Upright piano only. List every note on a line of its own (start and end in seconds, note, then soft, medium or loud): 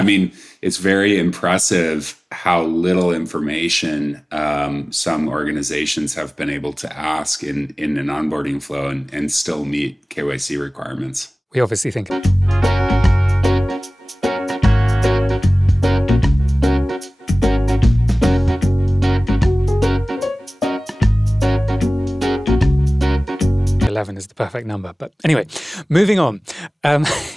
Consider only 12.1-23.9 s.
12.63 12.90 C#4 medium
12.63 12.90 F#4 medium
12.63 12.90 A#4 medium
12.63 12.90 C#5 loud
13.43 13.70 C#4 medium
13.43 13.70 F#4 medium
13.43 13.71 A#4 medium
13.43 13.71 C#5 loud
14.23 14.50 C#4 medium
14.23 14.50 F#4 medium
14.23 14.50 A#4 medium
14.23 14.51 C#5 loud
15.03 15.30 C#4 loud
15.03 15.30 F#4 medium
15.03 15.30 A#4 medium
15.03 15.31 C#5 loud
15.83 16.09 C#4 medium
15.83 16.10 F#4 medium
15.83 16.10 A#4 medium
15.83 16.10 C#5 loud
16.63 16.89 C#4 medium
16.63 16.89 F#4 medium
16.63 16.90 A#4 medium
16.63 16.90 C#5 medium
17.42 17.69 C#4 medium
17.42 17.69 F#4 medium
17.42 17.69 A#4 medium
17.42 17.70 C#5 loud
18.21 18.48 C#4 loud
18.21 18.49 F#4 medium
18.21 18.49 A#4 medium
18.21 18.49 C#5 medium
18.62 19.78 F#3 soft
18.62 19.78 A#3 soft
18.62 19.79 C#4 medium
19.44 19.70 F#4 medium
19.68 19.83 G#4 medium
19.82 20.18 A#4 medium
20.17 20.22 C5 medium
20.22 20.31 C#5 loud
20.62 21.44 D#5 loud
21.42 22.24 C#5 loud
21.81 22.39 F#3 medium
21.81 22.40 A#3 medium
21.81 22.40 C#4 medium
22.22 22.48 G#4 medium
22.47 23.63 F#4 medium
23.40 23.77 F#3 soft
23.40 23.77 A#3 soft
23.40 23.77 C#4 medium